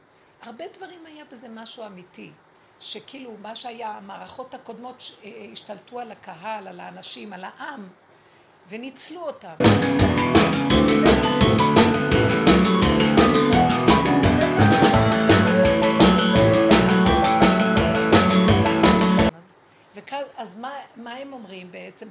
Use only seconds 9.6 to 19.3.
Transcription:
Already playing: D4 B4
9.64 E2 G#2 C#3 E3 G#3 D4 E4 B4, kick, snare, ride
9.81 E2 C#3 D4 E4 B4, muted upright bass stroke, ride
9.98 E2 F#2 B2 F#3 G#3 D4 E4 B4, kick, ride
10.16 E2 B2 D4 E4 B4, muted upright bass stroke, ride
10.34 E2 C#3 E3 G#3 D4 E4 B4, snare, ride
10.52 E2 C#3 D4 E4 B4, muted upright bass stroke, ride
10.70 D2 D3 E3 F#3 A3 C4 F#4 A4, kick, ride
10.87 D3 A3 C4 F#4 A4, muted upright bass stroke, snare, ride
11.03 C2 D3 A3 B3 C4 D#5, kick, snare, ride
11.07 F#4 A4 E5
11.22 D3 B3 C4 F#4 A4 A5, muted upright bass stroke, ride
11.40 A1 D3 E3 F#3 A3 C4 F#4 A4, kick, ride
11.58 D3 A3 C4 F#4 A4 B5, muted upright bass stroke, ride
11.76 F#1 D3 A3 B3 C4 F#4 A4 E5 A5, snare, ride
11.93 D3 B3 C4 F#4 A4, muted upright bass stroke, ride
12.10 A1 A2 C#3 E3 G3 B3 C#4 G4 A4, kick, ride
12.29 A2 E3 G3 C#4 G4 A4, muted upright bass stroke, snare, ride
12.46 C#2 A2 E3 F#3 G3 C#4 G4 A4, kick, snare, ride
12.64 A2 F#3 G3 C#4 G4 A4, muted upright bass stroke, ride
12.81 D2 D3 E3 F#3 A3 C4 F#4 A4, kick, ride
13.00 D3 A3 C4 F#4 A4, muted upright bass stroke, ride
13.17 D#2 D3 A3 B3 C4 F#4 A4, snare, ride
13.34 D3 B3 C4 A4, muted upright bass stroke, ride
13.50 E2 B2 E3 G#3 D4 F5, kick, ride
13.54 E4 B4 F#5
13.69 E2 B2 D4 E4 B4, muted upright bass stroke, snare, ride
13.87 D2 E2 C#3 E3 G#3 D4 E4 B4 B5, kick, snare, ride
14.04 E2 C#3 F#3 G#3 D4 E4 B4 F#5, muted upright bass stroke, ride
14.22 E2 F#2 B2 G#3 B4 E5, kick, ride
14.38 E2 B2 E4 B4 D#5, muted upright bass stroke, ride
14.42 D4 E5
14.57 E2 G#2 C#3 E3 G#3 D4 E4 B4 G5, snare
14.70 snare
14.76 E2 C#3 D4 E4 B4, muted upright bass stroke
14.82 snare
14.93 A2 E3 G3 C#4 E4 A4 C#5 E5 A5, kick, crash
15.10 A2 E3 G3 C#4 E4 A4 C#5 E5 A5, ride
15.28 G2 A2 E3 F#3 G3 C#4 E4 A4 C#5 E5 A5, snare, ride
15.45 A2 F#3 C#4 E4 A4 C#5 E5 A5, muted upright bass stroke, ride
15.50 G3
15.62 E2 A2 E3 G3 C#4 E4 C#5 E5 A5, kick, ride
15.67 A4
15.81 A2 E3 G3 C#4 E4 A4 C#5 E5 A5, muted upright bass stroke, ride
15.99 C#2 A2 E3 F#3 G3 C#4 E4 A4 C#5 E5 A5, kick, snare, ride
16.15 A2 F#3 E4 A4 B4 C#5 E5 A5, muted upright bass stroke, ride
16.20 G3 C#4
16.33 A1 A2 E3 G3 C#4 E4 C#5 E5 G5, kick, ride
16.38 A4
16.51 A2 E3 C#4 E4 A4 C#5 E5 F#5, muted upright bass stroke, ride
16.56 G3
16.69 B1 A2 F#3 G3 C#4 E4 C#5 E5 A5, snare, ride
16.73 A4
16.87 A2 F#3 C#4 E4 A4 C#5 E5 F#5 A5, muted upright bass stroke, snare, ride
16.91 G3
17.05 C#2 A2 E3 C#4 E4 C#5 E5 G5 A5, kick, ride
17.10 A4
17.22 A2 E3 C#4 E4 A4 C#5 E5 A5, muted upright bass stroke, ride
17.27 G3
17.40 D2 A2 E3 F#3 G3 C#4 E4 A4 C#5 E5 A5, kick, snare, ride
17.58 A2 F#3 C#4 E4 A4 C#5 E5 A5, muted upright bass stroke, ride
17.62 G3
17.76 E2 A2 E3 G3 C#4 E4 A4 C#5 E5 A5, kick, ride
17.94 A2 E3 G3 C#4 E4 A4 C#5 E5 A5, ride
18.12 F#2 A2 E3 F#3 G3 C#4 E4 A4 C#5 E5 A5, snare, ride
18.30 A2 F#3 G3 C#4 E4 A4 C#5 E5 A5, muted upright bass stroke, snare, ride
18.48 G2 A2 E3 G3 C#4 E4 A4 C#5 E5 F#5, kick, ride
18.65 A2 E3 C#4 E4 A4 C#5 E5 A5, muted upright bass stroke, ride
18.69 G3
18.83 D2 A2 E3 F#3 G3 C#4 E4 A4 C#5 E5 B5, kick, snare, ride
19.01 A2 F#3 G3 C#4 E4 A4 C#5 E5 A5, muted upright bass stroke, ride
19.17 E2 A2 E3 G3 C#4 E4 C#5 E5 A5, kick, ride
19.22 A4

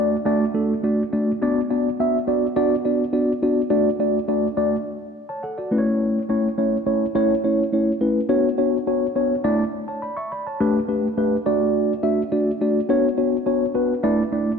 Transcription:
Already playing: A3 D4 F#4 D5
0.25 A3 D4 F#4 D5
0.54 A3 D4 F#4 A4
0.83 A3 D4 F#4 D5
1.13 A3 D4 F#4 D5
1.42 B3 D4 F#4 D5
1.70 B3 D4 F#4 D5
2.00 B3 D4 F#4 E5
2.27 B3 D4 F#4 D5
2.56 B3 D4 F#4 D5
2.85 B3 D4 F#4 D5
3.13 B3 D4 F#4 D5
3.42 B3 D4 F#4 D5
3.70 A3 D4 F#4 D5
3.99 A3 D4 F#4 D5
4.28 A3 D4 F#4 D5
4.57 A3 D4 F#4 D5
5.29 C#5 A5
5.43 A4 F#5
5.58 F#4 D5
5.71 A3 C#4 E4 B4
5.78 C#5
6.29 A3 C#4 E4 C#5
6.58 A3 C#4 E4 C#5
6.86 A3 C#4 E4 C#5
7.15 A3 C#4 E4 C#5
7.44 A3 C#4 E4 C#5
7.72 A3 C#4 E4 C#5
8.01 A3 C#4 E4 B4
8.29 B3 D4 F#4 C#5
8.58 B3 D4 F#4 C#5
8.87 B3 D4 F#4 C#5
9.16 B3 D4 F#4 C#5
9.44 A3 D4 E4 D5
9.88 C#5 A5
10.02 D5 B5
10.17 E5 C#6
10.32 D5 B5
10.47 C#5 A5
10.61 A3 D4 G4 B4
10.88 A3 D4 G4 B4
11.17 A3 D4 G4 B4
11.46 A3 D4 F#4 D5
12.03 A3 D4 F#4 E5
12.32 A3 D4 F#4 D5
12.61 A3 D4 F#4 D5
12.89 B3 D4 F#4 C#5
13.17 B3 D4 F#4 C#5
13.46 B3 D4 F#4 C#5
13.74 B3 D4 F#4 B4
14.03 A3 D4 E4 D5
14.32 A3 D4 E4 D5

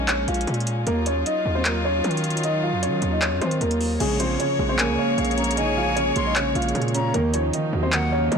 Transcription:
Already playing: A#1 G#3 A#3 C#4
0.08 C#4 C#5, clap, closed hi-hat
0.28 A#1 F4 F5, closed hi-hat
0.34 closed hi-hat
0.41 closed hi-hat
0.47 A#2, closed hi-hat
0.54 closed hi-hat
0.60 closed hi-hat
0.67 closed hi-hat
0.87 D#2 F#3 A#3 D#4 F4 A#4, closed hi-hat
1.06 C#4 C#5, closed hi-hat
1.26 D#4 D#5, closed hi-hat
1.46 D#2
1.55 C4 C5
1.65 A#3 A#4, clap, closed hi-hat
1.85 C#4 C#5
2.04 D#3, closed hi-hat
2.11 closed hi-hat
2.17 closed hi-hat
2.24 closed hi-hat
2.30 closed hi-hat
2.37 closed hi-hat
2.43 D#4 D#5, closed hi-hat
2.63 F4 F5
2.73 F2
2.83 C#4 C#5, closed hi-hat
2.88 D#3
3.02 D#2, closed hi-hat
3.12 D#4 D#5
3.22 C#4 C#5, clap, closed hi-hat
3.32 F2
3.41 D#3 C4 C5, closed hi-hat
3.51 closed hi-hat
3.61 D#2 A#3 A#4, closed hi-hat
3.71 closed hi-hat
3.81 open hi-hat
4.00 A#1 C#3 G#3 A#3 G#4 C#5, closed hi-hat, crash
4.20 F3 C4 C5, closed hi-hat
4.40 C#3 C#4 C#5, closed hi-hat
4.59 A#1 G#3
4.69 C4 C5
4.79 C#3 A#3 A#4 G#5, clap, closed hi-hat
4.89 C#2
4.98 A#3 C#4 C#5
5.18 A#1 C#3 F5, closed hi-hat
5.25 closed hi-hat
5.31 closed hi-hat
5.37 C#4 A#5, closed hi-hat
5.44 closed hi-hat
5.51 closed hi-hat
5.57 C#3 D#4 D#5 G#5, closed hi-hat
5.77 F3 F4 F5
5.96 C#3 C#4 C#5, closed hi-hat
6.16 A#1 G#3 C6, closed hi-hat
6.26 D#4 D#5
6.36 C#3 C#4 C#5, clap, closed hi-hat
6.55 A#1 A#3 F4 F5, closed hi-hat
6.62 closed hi-hat
6.69 closed hi-hat
6.75 A#2 C#3, closed hi-hat
6.82 closed hi-hat
6.88 closed hi-hat
6.94 C#4 A#5, closed hi-hat
7.14 D#2 D#3 A#3 D#4 A#4, closed hi-hat
7.34 F3 C#4 C#5, closed hi-hat
7.53 D#3 D#4 D#5, closed hi-hat
7.73 D#2 F#3
7.83 C4 C5
7.92 D#3 A#3 A#4 F#5, clap, closed hi-hat
8.12 A#3 C#4 C#5
8.32 D#3 D#5, closed hi-hat

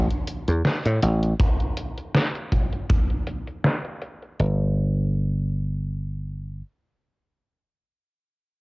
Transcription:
0.10 closed hi-hat
0.27 closed hi-hat
0.48 E2, closed hi-hat
0.65 snare, closed hi-hat
0.85 A2, closed hi-hat
1.02 A1, closed hi-hat
1.23 closed hi-hat
1.40 kick, closed hi-hat
1.60 closed hi-hat
1.77 closed hi-hat
1.98 closed hi-hat
2.15 snare, closed hi-hat
2.35 closed hi-hat
2.52 kick, closed hi-hat
2.73 closed hi-hat
2.90 kick, closed hi-hat
3.10 closed hi-hat
3.27 closed hi-hat
3.48 closed hi-hat
3.65 snare, closed hi-hat
3.85 closed hi-hat
4.02 closed hi-hat
4.23 closed hi-hat
4.40 G1

